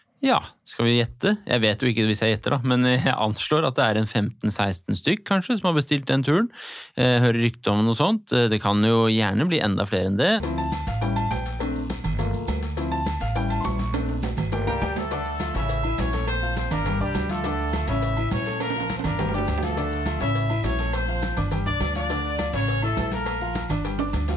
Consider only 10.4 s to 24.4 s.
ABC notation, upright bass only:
X:1
M:4/4
L:1/8
Q:1/4=206
K:Dm
V:1 name="Upright bass" clef=bass
D,,3 A,,,3 B,,,2- | B,,,3 G,,,2 C,, D,,2- | D,,3 A,,,3 B,,,2- | B,,,3 G,,,2 C,, D,,2- |
D,,3 A,,,3 B,,,2- | B,,,3 G,,,2 C,, D,,2- | D,,3 A,,,3 B,,,2- | B,,,3 G,,,3 D,,2- |
D,,3 A,,,3 B,,,2- | B,,,3 G,,,2 C,, D,,2- | D,,3 A,,,3 B,,,2- | B,,,3 G,,,3 D,,2 |]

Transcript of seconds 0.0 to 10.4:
Ja, skal vi gjette? Jeg vet jo ikke hvis jeg gjetter, da, men jeg anslår at det er en 15-16 stykk kanskje som har bestilt den turen. Eh, hører rykte om noe sånt. Eh, Det kan jo gjerne bli enda flere enn det.